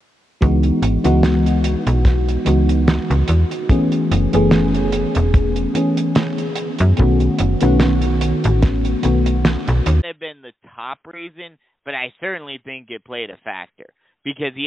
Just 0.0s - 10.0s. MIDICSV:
0, 0, Header, 1, 4, 480
1, 0, Start_track
1, 0, Key_signature, 4, "minor"
1, 0, Tempo, 821918
1, 241, Time_signature, 4, 2, 24, 8
1, 5855, End_track
2, 0, Start_track
2, 0, Title_t, "FM electric piano"
2, 0, Program_c, 0, 5
2, 237, Note_on_c, 0, 52, 81
2, 238, Note_on_c, 0, 56, 72
2, 240, Note_on_c, 0, 59, 70
2, 243, Note_on_c, 0, 63, 73
2, 244, Note_on_c, 0, 66, 86
2, 358, Control_c, 0, 64, 127
2, 579, Note_off_c, 0, 52, 0
2, 579, Note_off_c, 0, 56, 0
2, 580, Note_off_c, 0, 59, 0
2, 582, Note_off_c, 0, 63, 0
2, 582, Note_off_c, 0, 66, 0
2, 608, Note_on_c, 0, 52, 98
2, 610, Note_on_c, 0, 56, 87
2, 612, Note_on_c, 0, 59, 89
2, 614, Note_on_c, 0, 63, 86
2, 616, Note_on_c, 0, 66, 103
2, 742, Note_off_c, 0, 52, 0
2, 742, Note_off_c, 0, 56, 0
2, 743, Note_off_c, 0, 59, 0
2, 744, Note_off_c, 0, 63, 0
2, 745, Note_off_c, 0, 66, 0
2, 1431, Note_on_c, 0, 52, 69
2, 1437, Note_on_c, 0, 56, 63
2, 1440, Note_on_c, 0, 59, 64
2, 1445, Note_on_c, 0, 63, 65
2, 1449, Note_on_c, 0, 66, 76
2, 2130, Note_off_c, 0, 52, 0
2, 2133, Note_off_c, 0, 56, 0
2, 2135, Note_off_c, 0, 59, 0
2, 2137, Note_off_c, 0, 63, 0
2, 2139, Note_off_c, 0, 66, 0
2, 2157, Note_on_c, 0, 52, 79
2, 2159, Note_on_c, 0, 57, 71
2, 2161, Note_on_c, 0, 59, 73
2, 2162, Note_on_c, 0, 61, 70
2, 2164, Note_on_c, 0, 68, 87
2, 2169, Control_c, 0, 64, 0
2, 2261, Control_c, 0, 64, 127
2, 2499, Note_off_c, 0, 52, 0
2, 2500, Note_off_c, 0, 57, 0
2, 2501, Note_off_c, 0, 59, 0
2, 2502, Note_off_c, 0, 61, 0
2, 2502, Note_off_c, 0, 68, 0
2, 2529, Note_on_c, 0, 52, 97
2, 2532, Note_on_c, 0, 57, 89
2, 2535, Note_on_c, 0, 59, 92
2, 2535, Note_on_c, 0, 61, 88
2, 2538, Note_on_c, 0, 68, 104
2, 2662, Note_off_c, 0, 52, 0
2, 2664, Note_off_c, 0, 57, 0
2, 2665, Note_off_c, 0, 59, 0
2, 2665, Note_off_c, 0, 61, 0
2, 2667, Note_off_c, 0, 68, 0
2, 3353, Note_on_c, 0, 52, 71
2, 3358, Note_on_c, 0, 57, 66
2, 3362, Note_on_c, 0, 59, 64
2, 3367, Note_on_c, 0, 61, 64
2, 3370, Note_on_c, 0, 68, 77
2, 4051, Note_off_c, 0, 52, 0
2, 4054, Note_off_c, 0, 57, 0
2, 4056, Note_off_c, 0, 59, 0
2, 4058, Note_off_c, 0, 61, 0
2, 4060, Note_off_c, 0, 68, 0
2, 4075, Note_on_c, 0, 51, 79
2, 4078, Note_on_c, 0, 57, 72
2, 4079, Note_on_c, 0, 59, 74
2, 4083, Note_on_c, 0, 61, 75
2, 4084, Note_on_c, 0, 66, 87
2, 4089, Control_c, 0, 64, 0
2, 4206, Control_c, 0, 64, 127
2, 4418, Note_off_c, 0, 51, 0
2, 4419, Note_off_c, 0, 57, 0
2, 4420, Note_off_c, 0, 59, 0
2, 4422, Note_off_c, 0, 61, 0
2, 4422, Note_off_c, 0, 66, 0
2, 4447, Note_on_c, 0, 51, 97
2, 4450, Note_on_c, 0, 57, 88
2, 4450, Note_on_c, 0, 59, 88
2, 4452, Note_on_c, 0, 61, 87
2, 4455, Note_on_c, 0, 66, 105
2, 4581, Note_off_c, 0, 51, 0
2, 4582, Note_off_c, 0, 57, 0
2, 4583, Note_off_c, 0, 59, 0
2, 4583, Note_off_c, 0, 61, 0
2, 4585, Note_off_c, 0, 66, 0
2, 5270, Note_on_c, 0, 51, 67
2, 5274, Note_on_c, 0, 57, 64
2, 5279, Note_on_c, 0, 59, 67
2, 5283, Note_on_c, 0, 61, 65
2, 5287, Note_on_c, 0, 66, 77
2, 5855, Note_off_c, 0, 51, 0
2, 5855, Note_off_c, 0, 57, 0
2, 5855, Note_off_c, 0, 59, 0
2, 5855, Note_off_c, 0, 61, 0
2, 5855, Note_off_c, 0, 66, 0
2, 5855, End_track
3, 0, Start_track
3, 0, Title_t, "FM bass"
3, 0, Program_c, 1, 39
3, 245, Note_on_c, 1, 37, 102
3, 416, Note_off_c, 1, 37, 0
3, 480, Note_on_c, 1, 32, 81
3, 571, Note_off_c, 1, 32, 0
3, 613, Note_on_c, 1, 37, 89
3, 1028, Note_off_c, 1, 37, 0
3, 1092, Note_on_c, 1, 35, 98
3, 1387, Note_off_c, 1, 35, 0
3, 1443, Note_on_c, 1, 37, 75
3, 1748, Note_off_c, 1, 37, 0
3, 1813, Note_on_c, 1, 37, 99
3, 1888, Note_off_c, 1, 37, 0
3, 1922, Note_on_c, 1, 40, 90
3, 2012, Note_off_c, 1, 40, 0
3, 2402, Note_on_c, 1, 30, 85
3, 2492, Note_off_c, 1, 30, 0
3, 2533, Note_on_c, 1, 30, 84
3, 2948, Note_off_c, 1, 30, 0
3, 3013, Note_on_c, 1, 28, 98
3, 3308, Note_off_c, 1, 28, 0
3, 3974, Note_on_c, 1, 42, 102
3, 4048, Note_off_c, 1, 42, 0
3, 4087, Note_on_c, 1, 35, 103
3, 4257, Note_off_c, 1, 35, 0
3, 4322, Note_on_c, 1, 30, 81
3, 4412, Note_off_c, 1, 30, 0
3, 4453, Note_on_c, 1, 35, 87
3, 4868, Note_off_c, 1, 35, 0
3, 4935, Note_on_c, 1, 33, 98
3, 5229, Note_off_c, 1, 33, 0
3, 5283, Note_on_c, 1, 35, 74
3, 5588, Note_off_c, 1, 35, 0
3, 5655, Note_on_c, 1, 35, 98
3, 5729, Note_off_c, 1, 35, 0
3, 5761, Note_on_c, 1, 39, 93
3, 5852, Note_off_c, 1, 39, 0
3, 5855, End_track
4, 0, Start_track
4, 0, Title_t, "Drums"
4, 243, Note_on_c, 9, 42, 59
4, 245, Note_on_c, 9, 36, 100
4, 302, Note_off_c, 9, 42, 0
4, 303, Note_off_c, 9, 36, 0
4, 368, Note_on_c, 9, 42, 42
4, 427, Note_off_c, 9, 42, 0
4, 482, Note_on_c, 9, 42, 91
4, 540, Note_off_c, 9, 42, 0
4, 611, Note_on_c, 9, 42, 67
4, 669, Note_off_c, 9, 42, 0
4, 721, Note_on_c, 9, 38, 105
4, 724, Note_on_c, 9, 42, 64
4, 779, Note_off_c, 9, 38, 0
4, 783, Note_off_c, 9, 42, 0
4, 856, Note_on_c, 9, 42, 44
4, 914, Note_off_c, 9, 42, 0
4, 960, Note_on_c, 9, 42, 102
4, 1018, Note_off_c, 9, 42, 0
4, 1092, Note_on_c, 9, 42, 67
4, 1150, Note_off_c, 9, 42, 0
4, 1198, Note_on_c, 9, 36, 111
4, 1199, Note_on_c, 9, 38, 51
4, 1201, Note_on_c, 9, 42, 62
4, 1256, Note_off_c, 9, 36, 0
4, 1257, Note_off_c, 9, 38, 0
4, 1259, Note_off_c, 9, 42, 0
4, 1335, Note_on_c, 9, 42, 49
4, 1394, Note_off_c, 9, 42, 0
4, 1437, Note_on_c, 9, 42, 99
4, 1496, Note_off_c, 9, 42, 0
4, 1573, Note_on_c, 9, 42, 62
4, 1631, Note_off_c, 9, 42, 0
4, 1681, Note_on_c, 9, 42, 57
4, 1682, Note_on_c, 9, 38, 112
4, 1739, Note_off_c, 9, 42, 0
4, 1741, Note_off_c, 9, 38, 0
4, 1815, Note_on_c, 9, 42, 42
4, 1874, Note_off_c, 9, 42, 0
4, 1914, Note_on_c, 9, 42, 93
4, 1973, Note_off_c, 9, 42, 0
4, 2052, Note_on_c, 9, 42, 59
4, 2110, Note_off_c, 9, 42, 0
4, 2157, Note_on_c, 9, 36, 107
4, 2159, Note_on_c, 9, 42, 73
4, 2216, Note_off_c, 9, 36, 0
4, 2217, Note_off_c, 9, 42, 0
4, 2287, Note_on_c, 9, 42, 41
4, 2346, Note_off_c, 9, 42, 0
4, 2403, Note_on_c, 9, 42, 92
4, 2461, Note_off_c, 9, 42, 0
4, 2528, Note_on_c, 9, 42, 59
4, 2587, Note_off_c, 9, 42, 0
4, 2634, Note_on_c, 9, 38, 114
4, 2637, Note_on_c, 9, 42, 66
4, 2692, Note_off_c, 9, 38, 0
4, 2695, Note_off_c, 9, 42, 0
4, 2769, Note_on_c, 9, 42, 40
4, 2828, Note_off_c, 9, 42, 0
4, 2875, Note_on_c, 9, 42, 97
4, 2933, Note_off_c, 9, 42, 0
4, 3006, Note_on_c, 9, 42, 67
4, 3065, Note_off_c, 9, 42, 0
4, 3118, Note_on_c, 9, 36, 123
4, 3118, Note_on_c, 9, 42, 61
4, 3176, Note_off_c, 9, 42, 0
4, 3177, Note_off_c, 9, 36, 0
4, 3246, Note_on_c, 9, 42, 43
4, 3305, Note_off_c, 9, 42, 0
4, 3358, Note_on_c, 9, 42, 91
4, 3416, Note_off_c, 9, 42, 0
4, 3488, Note_on_c, 9, 42, 67
4, 3546, Note_off_c, 9, 42, 0
4, 3593, Note_on_c, 9, 42, 67
4, 3597, Note_on_c, 9, 38, 108
4, 3651, Note_off_c, 9, 42, 0
4, 3656, Note_off_c, 9, 38, 0
4, 3728, Note_on_c, 9, 42, 44
4, 3786, Note_off_c, 9, 42, 0
4, 3829, Note_on_c, 9, 42, 93
4, 3887, Note_off_c, 9, 42, 0
4, 3963, Note_on_c, 9, 42, 63
4, 4022, Note_off_c, 9, 42, 0
4, 4071, Note_on_c, 9, 42, 71
4, 4086, Note_on_c, 9, 36, 108
4, 4129, Note_off_c, 9, 42, 0
4, 4145, Note_off_c, 9, 36, 0
4, 4207, Note_on_c, 9, 42, 41
4, 4265, Note_off_c, 9, 42, 0
4, 4314, Note_on_c, 9, 42, 104
4, 4373, Note_off_c, 9, 42, 0
4, 4443, Note_on_c, 9, 42, 66
4, 4501, Note_off_c, 9, 42, 0
4, 4554, Note_on_c, 9, 38, 104
4, 4557, Note_on_c, 9, 42, 61
4, 4613, Note_off_c, 9, 38, 0
4, 4616, Note_off_c, 9, 42, 0
4, 4682, Note_on_c, 9, 42, 48
4, 4741, Note_off_c, 9, 42, 0
4, 4796, Note_on_c, 9, 42, 95
4, 4854, Note_off_c, 9, 42, 0
4, 4929, Note_on_c, 9, 42, 62
4, 4987, Note_off_c, 9, 42, 0
4, 5037, Note_on_c, 9, 38, 68
4, 5037, Note_on_c, 9, 42, 64
4, 5042, Note_on_c, 9, 36, 127
4, 5095, Note_off_c, 9, 42, 0
4, 5096, Note_off_c, 9, 38, 0
4, 5101, Note_off_c, 9, 36, 0
4, 5167, Note_on_c, 9, 42, 42
4, 5226, Note_off_c, 9, 42, 0
4, 5275, Note_on_c, 9, 42, 90
4, 5333, Note_off_c, 9, 42, 0
4, 5408, Note_on_c, 9, 42, 70
4, 5467, Note_off_c, 9, 42, 0
4, 5518, Note_on_c, 9, 38, 119
4, 5522, Note_on_c, 9, 42, 64
4, 5577, Note_off_c, 9, 38, 0
4, 5580, Note_off_c, 9, 42, 0
4, 5650, Note_on_c, 9, 42, 42
4, 5709, Note_off_c, 9, 42, 0
4, 5759, Note_on_c, 9, 42, 93
4, 5817, Note_off_c, 9, 42, 0
4, 5855, End_track
0, 0, End_of_file